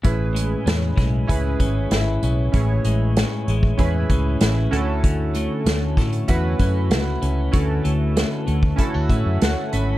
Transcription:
<<
  \new Staff \with { instrumentName = "Synth keys" } { \time 4/4 \key a \major \tempo 4 = 96 << { r1 | r1 | r1 | r2 r8 e''8 fis''8 b''8 | } \\ { <cis' e' gis' b'>4. r8 <cis' e' gis' b'>4. r8 | <cis' e' gis' cis''>4. r8 <cis' e' gis' b'>4. <cis' e' fis' a'>8~ | <cis' e' fis' a'>4 r4 <cis' e' fis' b'>4. r8 | <cis' e' fis' a'>4. r8 <cis' e' fis' a'>4. r8 | } >> }
  \new Staff \with { instrumentName = "Clean electric guitar" } { \time 4/4 \key a \major a,8 gis8 cis'8 gis8 e'8 cis'8 e'8 cis'8 | a,8 gis8 cis'8 gis8 e'8 cis'8 e'8 d8 | d8 a8 cis'8 a8 fis'8 cis'8 fis'8 cis'8 | d8 a8 cis'8 a8 e'16 fis'16 cis'8 fis'8 cis'8 | }
  \new Staff \with { instrumentName = "Fingered electric bass" } { \clef bass \time 4/4 \key a \major a,,4 e,8 b,,8 cis,8 gis,,8 gis,,8 b,,8 | a,,8 a,,8. r16 a,,8 e,8 cis,8 a,,8 d,8~ | d,4 d,8 a,8 e,8 fis,8 cis,8 cis,8 | d,8 d,8. r16 d,8 r16 d,16 a,16 fis,16 d,16 r16 gis,,8 | }
  \new DrumStaff \with { instrumentName = "Drums" } \drummode { \time 4/4 <hh bd>8 hh8 <hh sn>8 <hh bd sn>8 <hh bd>8 <hh bd>8 <hh sn>8 hh8 | <hh bd>8 hh8 <hh sn>8 hh16 bd16 <hh bd>8 <hh bd>8 <hh sn>8 hh8 | <hh bd>8 hh8 <hh sn>8 <hh bd sn>16 hh16 <hh bd>8 <hh bd>8 <hh sn>8 hh8 | <hh bd>8 hh8 <hh sn>8 hh16 bd16 <hh bd>8 <hh bd>8 <hh sn>8 hh8 | }
>>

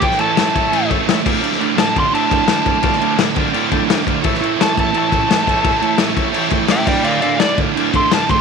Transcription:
<<
  \new Staff \with { instrumentName = "Electric slide guitar" } { \time 4/4 \key d \minor \tempo 4 = 171 g''8 a''2 r4. | r4 a''8 c'''8 a''2~ | a''4 r2. | r4 a''8 a''8 a''2~ |
a''4 r2 <e'' g''>8 <d'' g''>8 | <d'' f''>8 <d'' f''>8 d''8 r4 c'''8 a''8 c'''8 | }
  \new Staff \with { instrumentName = "Transistor combo organ" } { \time 4/4 \key d \minor << { r1 | r1 | r4. a''16 g''16 r8 a''8 f''8 f''8 | r1 |
r1 | r1 | } \\ { <a' cis'' g''>8 <a' cis'' e''>8 <a' cis'' e''>8 <a' cis'' e''>8 <a' cis'' e''>8 <a' cis'' e''>8 <a' cis'' e''>8 <a' d'' f''>8~ | <a' d'' f''>8 <a' d'' f''>8 <a' d'' f''>8 <a' d'' f''>8 <a' d'' e''>8 <a' d'' f''>8 <a' d'' f''>8 <a' d'' f''>8 | <a' d'' f''>8 <a' d'' f''>8 <a' d'' f''>8 <a' d'' f''>8 <a' d'' f''>8 <a' d'' g''>8 <a' d''>8 <a' d''>8 | <a' cis'' e''>8 <a' cis'' e''>8 <a' cis'' e''>8 <a' cis'' e''>8 <a' cis'' e''>8 <a' cis'' e''>8 <a' cis'' e''>8 <a' cis'' e''>8 |
<a' cis'' e''>8 <a' cis'' e''>8 <a' cis'' e''>8 <a' cis'' e''>8 <a' cis'' g''>8 <a' cis'' g''>8 <a' cis'' e''>8 <a' d'' f''>8~ | <a' d'' f''>8 <a' d'' e''>8 <a' d'' f''>8 <a' d'' f''>8 <a' d'' f''>8 <a' d'' e''>8 <a' d'' f''>8 <a' d'' g''>8 | } >> }
  \new Staff \with { instrumentName = "Distorted electric guitar" } { \clef bass \time 4/4 \key d \minor <a, e a>8 <a, e a>8 <a, e a>8 <a, e a>8 <a, e a>8 <a, e a>8 <a, e a>8 <d, a, d>8 | <d, a, d>8 <d, a, d>8 <d, a, d>8 <d, a, d>8 <d, a, d>8 <d, a, d>8 <d, a, d>8 <d, a, d>8 | <d, a, d>8 <d, a, d>8 <d, a, d>8 <d, a, d>8 <d, a, d>8 <d, a, d>8 <d, a, d>8 <d, a, d>8 | <a, e a>8 <a, e a>8 <a, e a>8 <a, e a>8 <a, e a>8 <a, e a>8 <a, e a>8 <a, e a>8 |
<a, e a>8 <a, e a>8 <a, e a>8 <a, e a>8 <a, e a>8 <a, e a>8 <a, e a>8 <d, a, d>8 | <d, a, d>8 <d, a, d>8 <d, a, d>8 <d, a, d>8 <d, a, d>8 <d, a, d>8 <d, a, d>8 <d, a, d>8 | }
  \new DrumStaff \with { instrumentName = "Drums" } \drummode { \time 4/4 <cymc bd>16 sn16 cymc8 <cymc sn>8 <cymc bd>8 cymc8 <cymc bd>8 <cymc sn>8 <cymc bd>8 | cymc16 sn16 cymc8 <cymc sn>8 <cymc bd>8 cymc8 <cymc bd>8 <cymc sn>8 <cymc bd>8 | <cymc bd>16 sn16 cymc8 <cymc sn>8 <cymc bd>8 cymc8 <cymc bd>8 <cymc sn>8 <cymc bd>8 | <cymc bd>16 sn16 cymc8 <cymc sn>8 <cymc bd>8 cymc8 <cymc bd>8 <cymc sn>8 <cymc bd>8 |
<cymc bd>8 cymc8 <cymc sn>8 <cymc bd>8 cymc8 <cymc bd>8 <cymc sn>8 <cymc bd>8 | cymc8 cymc8 <cymc sn>8 <cymc bd>8 cymc8 <cymc bd>8 <cymc sn>8 <cymc bd>8 | }
>>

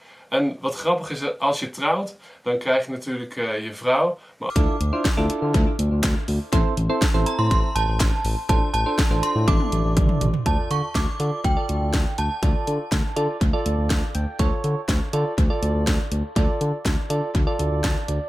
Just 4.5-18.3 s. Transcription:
<<
  \new Staff \with { instrumentName = "Synth bell" } { \time 4/4 \key a \phrygian \tempo 4 = 122 d'''4 r2. | r4. bes''16 c'''16 c'''8 a''4. | a''8 a''4 c'''8 d'''4 r4 | \key d \minor a''8 cis'''8 d'''4 g''4. a''8~ |
a''4. r2 r8 | r1 | r1 | }
  \new Staff \with { instrumentName = "Synth keys" } { \time 4/4 \key a \phrygian << { r1 | r1 | r1 | \key d \minor r1 |
r2. d''8 g''8 | r1 | r2. a''8 d''8 | } \\ { <d' e' f' a'>8 r16 <d' e' f' c''>16 r16 <d' e' f' a'>4 r4. r16 | <c' e' a' c''>8 r16 <c' e' a' c''>16 r16 <c' e' a' c''>4 r4. r16 | <d' f' a' c''>8 r16 <d' f' a' c''>16 r16 <d' f' a' c''>8. <d' e' a' d''>4. r8 | <f' a' d''>8. r8. <f' a' d''>8 r16 <f' a' d''>4 r8. |
<f' a' d''>8. r8. <f' a' d''>8 r16 <f' a' d''>4 r8. | <f' a' cis''>8. r8. <f' a' d''>8 r16 <f' a' d''>4 r8. | <f' a' d''>8. r8. <f' a' d''>8 r16 <f' a' d''>4 r8. | } >> }
  \new Staff \with { instrumentName = "Analog synth bass" } { \clef bass \time 4/4 \key a \phrygian d,16 r16 d,16 r8 d,16 r16 d16 d,16 r16 d,16 d,16 d,16 r16 d,16 r16 | a,,16 r16 a,,16 r8 a,,16 r16 a,16 a,,16 r16 a,,16 a,,16 a,,16 r16 a,,16 r16 | a,,16 r16 a,,16 r8 a,,16 r16 a,16 a,,16 r16 a,,16 a,,16 a,,16 r16 a,,16 r16 | \key d \minor d,16 r16 d16 r16 d,16 r16 d16 r16 d,16 r16 d,16 d,16 d,16 r16 d,16 r16 |
d,16 r16 d16 r16 d,16 r16 d16 r16 d,16 r16 d,16 d,16 d,16 r16 d,16 r16 | d,16 r16 d16 r16 d,16 r16 d16 r16 d,16 r16 d,16 d,16 d,16 r16 d,16 r16 | d,16 r16 d16 r16 d,16 r16 d16 r16 d,16 r16 d,16 d,16 d,16 r16 d,16 r16 | }
  \new DrumStaff \with { instrumentName = "Drums" } \drummode { \time 4/4 <hh bd>8 hh8 <hh bd sn>8 hh8 <hh bd>8 hh8 <hc hh bd sn>8 hho8 | <hh bd>8 hh8 <hh bd sn>8 hh8 <hh bd>8 hh8 <hc hh bd sn>8 hho8 | <hh bd>8 hh8 <hh bd sn>8 hh8 <hh bd tommh>16 tommh16 hh8 <hh bd toml>16 toml16 <hh tomfh>16 tomfh16 | <hh bd>8 hh8 <hh bd sn>8 hh8 <hh bd>8 hh8 <hh bd sn>8 hh8 |
<hh bd>8 hh8 <hh bd sn>8 hh8 <hh bd>8 hh8 <hh bd sn>8 hh8 | <hh bd>8 hh8 <hh bd sn>8 hh8 <hh bd>8 hh8 <hh bd sn>8 hh8 | <hh bd>8 hh8 <hh bd sn>8 hh8 <hh bd>8 hh8 <hh bd sn>8 hh8 | }
>>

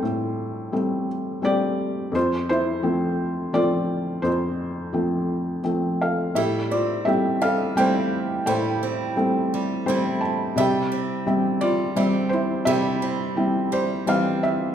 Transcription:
<<
  \new Staff \with { instrumentName = "Felt piano" } { \time 3/4 \key f \major \tempo 4 = 86 << { a'4. r8 d''4 | c''8 c''4. d''4 | c''2 r8 f''8 | e''8 d''8 e''8 f''8 g''4 |
g''4 r4 c''8 a''8 | e''4 r8 d''4 c''8 | e''4. c''8 f''8 e''8 | } \\ { c'4. r8 g'4 | f'8 e'4. f'4 | f'2 r8 a'8 | g'8 f'8 g'8 a'8 c''4 |
c''4 r2 | g'4 r8 f'4 e'8 | g'2~ g'8 r8 | } >> }
  \new Staff \with { instrumentName = "Felt piano" } { \time 3/4 \key f \major a,4 <g a c'>4 <g a c'>4 | f,4 <f a c'>4 <f a c'>4 | f,4 <f a c'>4 <f a c'>4 | a,4 <g a c'>4 <g a c'>4 |
a,4 <g a c'>4 <g a c'>4 | c4 <g c' e''>4 <g c' e''>4 | c4 <g c' e'>4 <e g c'>4 | }
  \new Staff \with { instrumentName = "Steel-string acoustic guitar" } { \time 3/4 \key f \major r2. | r2. | r2. | <g e'>8 c'4 g8 <g c' e'>4 |
<g e'>8 c'4 g8 <g c' e'>4 | g8 c'4 g8 <g c'>4 | <g e'>8 c'4 g8 <g c'>4 | }
>>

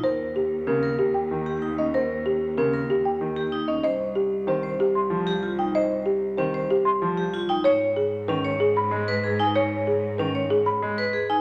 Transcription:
<<
  \new Staff \with { instrumentName = "Marimba" } { \time 6/4 \key ees \mixolydian \tempo 4 = 189 c''8 r8 g'8 r8 bes'8 r8 g'8 g''8 r4. ees''8 | c''8 r8 g'8 r8 bes'8 r8 g'8 g''8 r4. ees''8 | ees''8 r8 g'8 r8 c''8 r8 g'8 c'''8 r4. g''8 | ees''8 r8 g'8 r8 c''8 r8 g'8 c'''8 r4. g''8 |
des''8 r8 aes'8 r8 ces''8 r8 aes'8 ces'''8 r4. aes''8 | des''8 r8 aes'8 r8 ces''8 r8 aes'8 ces'''8 r4. aes''8 | }
  \new Staff \with { instrumentName = "Vibraphone" } { \time 6/4 \key ees \mixolydian bes'8 r4. c'8 bes'8 r4. g'8 ees'8 des'8 | bes'8 r4. c'8 bes'8 r4. g'8 ees'8 des'8 | c''8 r4. c'8 c''8 r4. g'8 f'8 ees'8 | c''8 r4. c'8 c''8 r4. g'8 f'8 ees'8 |
des''8 r4. des'8 des''8 r4. ces''8 aes'8 ees'8 | des''8 r4. des'8 des''8 r4. ces''8 aes'8 ees'8 | }
  \new Staff \with { instrumentName = "Grand piano" } { \clef bass \time 6/4 \key ees \mixolydian r2 des8 r4. ees8 r4. | r2 des8 r4. ees8 r4. | r2 ees8 r4. f8 r4. | r2 ees8 r4. f8 r4. |
r2 ees8 r4. aes8 r4. | r2 ees8 r4. aes8 r4. | }
  \new Staff \with { instrumentName = "Cello" } { \clef bass \time 6/4 \key ees \mixolydian ees,1.~ | ees,1. | c,1.~ | c,1. |
aes,1.~ | aes,1. | }
>>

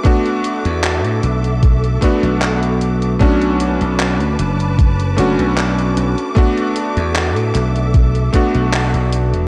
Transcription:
<<
  \new Staff \with { instrumentName = "String section" } { \time 4/4 \key e \dorian \tempo 4 = 76 << { d'''1 | d'''1~ | d'''1 | } \\ { <a' e''>1 | <b' a''>1 | <a' e''>1 | } >> }
  \new Staff \with { instrumentName = "Electric grand piano" } { \time 4/4 \key e \dorian <a b d' fis'>2~ <a b d' fis'>8 <a b d' fis'>4. | <a cis' d' fis'>2~ <a cis' d' fis'>8 <a cis' d' fis'>4. | <a b d' fis'>2~ <a b d' fis'>8 <a b d' fis'>4. | }
  \new Staff \with { instrumentName = "Slap bass" } { \clef bass \time 4/4 \key e \dorian r8. e,8 a,16 b,,4 r16 b,,4~ b,,16 | b,,8. b,,8 d,16 fis,,4 fis,,16 b,,8. b,,16 r16 | r8. e,8 a,16 b,,4 r16 b,,8 b,,8 e,,16 | }
  \new DrumStaff \with { instrumentName = "Drums" } \drummode { \time 4/4 <hh bd>16 hh16 hh16 hh16 <hc hh>16 hh16 hh16 hh16 <hh bd>16 hh16 <hh bd>16 hh16 <hc hh>16 hh16 hh16 hh16 | <hh bd>16 hh16 hh16 hh16 <hc hh>16 hh16 hh16 hh16 <hh bd>16 hh16 hh16 hh16 <hc hh>16 hh16 hh16 hh16 | <hh bd>16 hh16 hh16 hh16 <hc hh>16 hh16 <hc hh>16 hh16 <hh bd>16 hh16 <hh bd>16 hh16 <hc hh>16 hh16 hh16 hh16 | }
>>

